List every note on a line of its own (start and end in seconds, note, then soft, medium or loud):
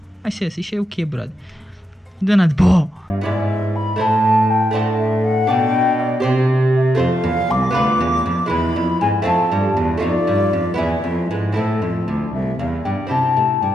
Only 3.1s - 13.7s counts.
3.10 3.22 G2 medium
3.10 3.25 G2 medium
3.10 3.20 B3 soft
3.10 3.22 F4 soft
3.10 3.23 D5 soft
3.21 3.96 B3 medium
3.21 3.96 E4 soft
3.21 3.97 D5 soft
3.25 3.96 G#2 medium
3.25 3.99 G#2 medium
3.25 3.34 E5 medium
3.33 3.41 D5 medium
3.39 3.77 E5 medium
3.75 4.02 B5 medium
3.96 4.70 A3 soft
3.96 4.71 E4 soft
3.96 4.72 C5 soft
4.00 4.73 A2 medium
4.00 4.71 A2 medium
4.00 4.51 A5 loud
4.50 4.73 G5 medium
4.71 5.48 A2 medium
4.71 5.45 A3 medium
4.71 5.46 D4 medium
4.71 5.47 C5 medium
4.71 4.80 F#5 medium
4.75 5.46 A2 medium
4.98 5.25 E5 medium
5.24 5.51 F#5 medium
5.47 6.22 B2 medium
5.47 6.20 B2 medium
5.47 6.20 D4 soft
5.47 6.21 D5 soft
5.47 6.01 G5 loud
5.99 6.24 D5 medium
6.20 6.95 C3 medium
6.20 6.97 C3 medium
6.20 6.95 G4 medium
6.20 6.96 C5 medium
6.74 6.97 E5 medium
6.95 7.07 F2 medium
6.95 7.22 A3 medium
6.95 7.71 F4 medium
6.95 7.72 C5 medium
6.95 7.52 F5 loud
6.99 7.22 F2 medium
7.24 7.47 E2 medium
7.24 7.32 E2 medium
7.50 7.74 C2 medium
7.50 8.50 D6 loud
7.70 8.46 B3 medium
7.70 8.47 F4 medium
7.70 8.48 B4 medium
7.75 8.02 D2 medium
7.75 7.98 D2 medium
8.00 8.25 E2 medium
8.00 8.23 E2 medium
8.25 8.33 F2 medium
8.25 8.48 F2 medium
8.46 8.73 G#3 medium
8.46 9.22 E4 medium
8.46 9.23 B4 medium
8.50 8.77 E2 medium
8.50 8.73 E2 medium
8.50 9.00 B5 loud
8.76 9.00 F2 medium
8.76 8.99 F2 medium
9.01 9.09 G#2 medium
9.01 9.24 G#2 medium
9.01 9.07 G#5 medium
9.22 9.49 F2 medium
9.22 9.48 A3 medium
9.22 9.49 C4 medium
9.22 9.99 F4 medium
9.26 9.34 F2 medium
9.26 9.76 A5 medium
9.51 9.76 G2 medium
9.51 9.74 G2 medium
9.77 9.99 E2 medium
9.77 10.02 E2 medium
9.97 10.24 A3 medium
9.97 10.74 D#4 soft
9.97 10.75 F4 medium
10.02 10.10 F2 medium
10.02 10.25 F2 medium
10.02 10.79 D5 loud
10.27 10.50 G2 medium
10.27 10.54 G2 medium
10.53 10.78 F2 medium
10.53 10.76 F2 medium
10.74 11.01 B3 medium
10.74 11.52 E4 medium
10.74 11.53 G#4 medium
10.74 11.29 E5 medium
10.78 11.01 E2 medium
10.78 11.04 E2 medium
11.04 11.27 F2 medium
11.04 11.29 F2 medium
11.29 11.58 G#2 medium
11.29 11.54 G#2 medium
11.29 11.35 B4 medium
11.52 11.83 A2 medium
11.52 13.05 C4 soft
11.52 13.06 E4 soft
11.52 12.32 A4 medium
11.52 13.07 A4 soft
11.57 11.80 A2 soft
11.82 12.05 F2 medium
11.82 12.07 F2 medium
12.08 12.31 D2 medium
12.08 12.33 D2 medium
12.33 12.59 C2 medium
12.33 12.57 E5 medium
12.59 12.83 E2 medium
12.59 12.85 E2 medium
12.59 12.65 F5 medium
12.84 13.08 G2 soft
12.84 12.93 G2 medium
12.84 12.90 G5 medium
13.07 13.75 C4 soft
13.07 13.75 E4 soft
13.07 13.75 G4 soft
13.07 13.62 A5 medium
13.11 13.35 C3 medium
13.11 13.34 C3 soft
13.36 13.59 A2 soft
13.36 13.60 A2 soft
13.61 13.75 G2 medium
13.61 13.75 G2 soft
13.61 13.75 G5 medium